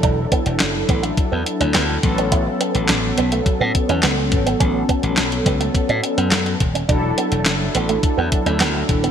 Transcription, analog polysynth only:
X:1
M:4/4
L:1/8
Q:1/4=105
K:A
V:1 name="Analog polysynth"
[F,DEA]6- [F,DEA] [F,B,CA]- | [F,B,CA]8- | [F,B,CA]6- [F,B,CA] z | [F,DEA]8 |]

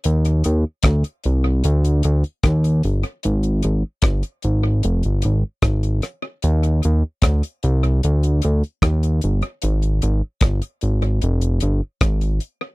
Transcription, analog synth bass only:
X:1
M:4/4
L:1/16
Q:1/4=75
K:Eb
V:1 name="Analog synth bass" clef=bass
E,,2 E,, z D,, z C,,2 D,,2 D,, z E,,2 G,,, z | A,,,2 A,,, z G,,, z A,,,2 F,,, G,,, A,,, z A,,,2 z2 | E,,2 E,, z D,, z C,,2 D,,2 D,, z E,,2 G,,, z | A,,,2 A,,, z G,,, z A,,,2 F,,,2 G,,, z A,,,2 z2 |]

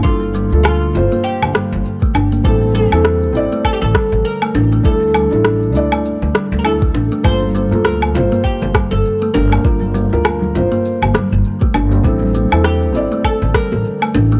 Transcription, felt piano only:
X:1
M:4/4
L:1/16
Q:"Swing 16ths" 1/4=100
K:Gdor
V:1 name="Felt piano"
[FA]3 [FA]3 [Fc]8- [Fc]2 | [CEA]3 [CEA]3 [CEd]8- [CEd]2 | [DEA]3 [DEA]3 [DEd]6 [DEA]4 | [B,FA]3 [B,FA]3 [Fc]8- [Fc]2 |
[FB]3 [FB]3 [Fc]8- [Fc]2 | [CEA]3 [CEA]3 [CEd]8- [CEd]2 |]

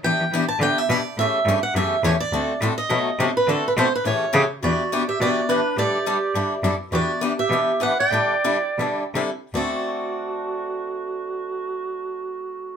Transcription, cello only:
X:1
M:4/4
L:1/8
Q:"Swing" 1/4=209
K:Dmix
V:1 name="Cello" clef=bass
E, E, E,2 D,2 B,,2 | A,,2 G,,2 F,,2 E,,2 | D,,2 A,,2 B,,2 C,2 | D,2 B,,2 A,,2 ^C,2 |
E,,4 B,,4 | A,,4 G,,2 F,,2 | E,,4 B,,4 | A,,4 B,,2 C,2 |
D,,8- | D,,8 |]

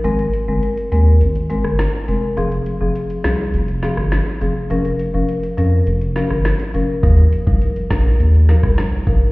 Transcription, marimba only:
X:1
M:4/4
L:1/16
Q:1/4=103
K:Fm
V:1 name="Marimba"
[A,CB]3 [A,CB] z2 [A,CB] z3 [A,CB] z3 [A,CB]2 | [F,CA]3 [F,CA] z2 [F,CA] z3 [F,CA] z3 [F,CA]2 | [F,DB]3 [F,DB] z2 [F,DB] z3 [F,DB] z3 [F,DB]2 | [F,EB]3 [F,EB] z2 [F,EB] z3 [F,EB] z3 [F,EB]2 |]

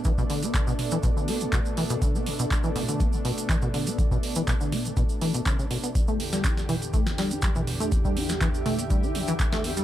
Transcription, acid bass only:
X:1
M:4/4
L:1/16
Q:1/4=122
K:Bm
V:1 name="Acid bass" clef=bass
E, B,, D, B, B,, B,, z E, B,, D, B, B,, B,, z E, B,, | D, B, B,, B,, z E, B,, D, B, B,, B,, z E, B,, D, B, | B,, B,, z E, B,, D, B, B,, B,, z E, B,, C, C, B,, B, | z A, B, G, E E, E, z A, B, G, E E, E, z A, |
B, G, E E, E, z A, B, G, E E, E, z A, B, G, |]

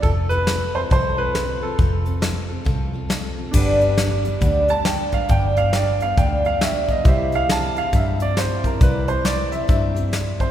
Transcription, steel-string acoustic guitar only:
X:1
M:4/4
L:1/8
Q:"Swing" 1/4=137
K:Gmix
V:1 name="Steel-string acoustic guitar"
[F,CFA] [CFA] [F,CFA] [CFA] [F,CFA] [CFA] [F,CFA] [CFA] | [F,CFA] [CFA] [F,CFA] [CFA] [F,CFA] [CFA] [F,CFA] [CFA] | [G,,D,G,B,DG] [G,B,DG] [G,B,DG] [G,B,DG] [G,,D,G,B,DG] [G,B,DG] [G,B,DG] [G,B,DG] | [G,,D,G,B,DG] [G,B,DG] [G,B,DG] [G,B,DG] [G,,D,G,B,DG] [G,B,DG] [G,B,DG] [G,B,DG] |
[C,G,CEG] [CEG] [G,CEG] [CEG] [C,G,CEG] [CEG] [G,CEG] [CEG] | [C,G,CEG] [CEG] [G,CEG] [CEG] [C,G,CEG] [CEG] [G,CEG] [CEG] |]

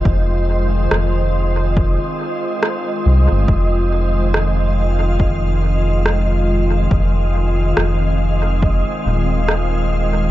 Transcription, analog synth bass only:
X:1
M:4/4
L:1/16
Q:"Swing 16ths" 1/4=70
K:Fm
V:1 name="Analog synth bass" clef=bass
F,,,4 F,,,4- F,,, z4 z C,, G,,, | F,,,16 | F,,,4 F,,,4- F,,, z E,,,6 |]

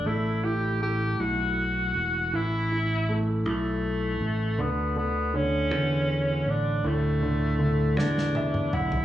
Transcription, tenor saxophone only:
X:1
M:6/8
L:1/8
Q:3/8=53
K:A
V:1 name="Tenor saxophone"
E =G G F3 | E2 z A,3 | B, B, C3 D | A,3 D2 E |]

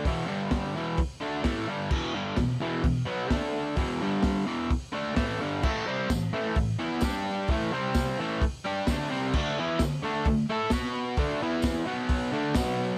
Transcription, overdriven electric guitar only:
X:1
M:4/4
L:1/8
Q:1/4=130
K:A
V:1 name="Overdriven electric guitar" clef=bass
[E,,B,,E,] [=G,,D,=G,]2 [E,,B,,E,] z [D,A,D] [A,,E,A,] [G,,D,G,] | [E,,B,,E,] [=G,,D,=G,] [E,,B,,] [E,,B,,E,] [E,,B,,] [B,,F,B,] [D,A,D]2 | [E,,B,,E,] [=G,,D,=G,]2 [E,,B,,E,] z [D,A,D] [A,,E,A,] [G,,D,G,] | [A,,E,A,] [=C,=G,=C] [A,,E,] [A,,E,A,] [A,,E,] [E,B,E] [G,D=G]2 |
[A,,E,A,] [=C,=G,=C]2 [A,,E,A,] z [G,D=G] [D,A,D] [C,G,C] | [D,A,D] [E,B,E] [D,A,] [D,A,D] [D,A,] [A,EA] [B,FB]2 | [D,A,D] [E,B,E]2 [B,,F,B,]2 [D,A,D] [B,,F,B,]2 |]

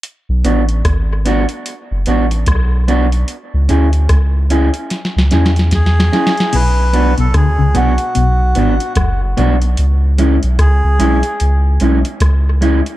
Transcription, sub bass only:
X:1
M:4/4
L:1/16
Q:"Swing 16ths" 1/4=74
K:Bdor
V:1 name="Sub bass" clef=bass
z B,,, A,,,2 G,,,3 z2 F,,, A,,,2 B,,,4 | z C,, D,,2 C,,3 z2 C,, E,,2 E,,2 z2 | B,,,3 B,,, D,, C,, B,,, z B,,,2 G,,, z F,,,2 B,,,2 | C,,3 B,,, C,, C,, B,,, z C,,2 B,,, z C,,3 z |]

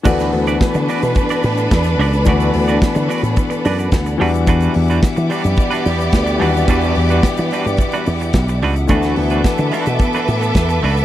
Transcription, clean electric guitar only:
X:1
M:4/4
L:1/16
Q:1/4=109
K:D
V:1 name="Clean electric guitar"
[DFBd]2 z [DFBd] z2 [DFBd] z2 [DFBd] z4 [DFBd] z | [DFBd]2 z [DFBd] z2 [DFBd] z3 [DFBd] [DFBd] z2 [G,DFB] z | [G,DFB]2 z [G,DFB] z2 [G,DFB] z2 [G,DFB] z4 [G,DFB] z | [G,DFB]2 z [G,DFB] z2 [G,DFB] z2 [G,DFB] z4 [G,DFB] z |
[A,DFB]2 z [A,DFB] z2 [A,DFB] z2 [A,DFB] z4 [A,DFB] z |]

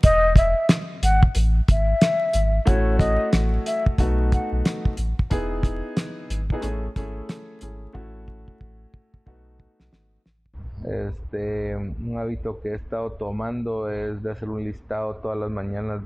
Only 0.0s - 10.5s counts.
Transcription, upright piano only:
X:1
M:4/4
L:1/16
Q:"Swing 16ths" 1/4=91
K:E
V:1 name="Upright piano"
z16 | [A,CEF]8 [A,B,DF]6 z2 | [B,DEG]6 z [B,DEG] [A,CEG] z [A,CEG]4 [A,CEG]2 | [A,CEF]8 [A,B,DF]6 z2 |]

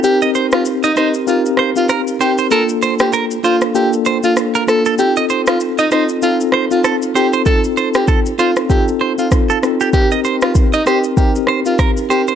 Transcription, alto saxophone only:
X:1
M:4/4
L:1/16
Q:"Swing 16ths" 1/4=97
K:Cdor
V:1 name="Alto saxophone"
G z2 F z E E z F z2 F z2 G z | A z2 G z2 F z G z2 F z2 A z | G z2 F z E E z F z2 F z2 G z | A z2 G z2 F z G z2 F z4 |
G z2 F z E G z G z2 F z2 G z |]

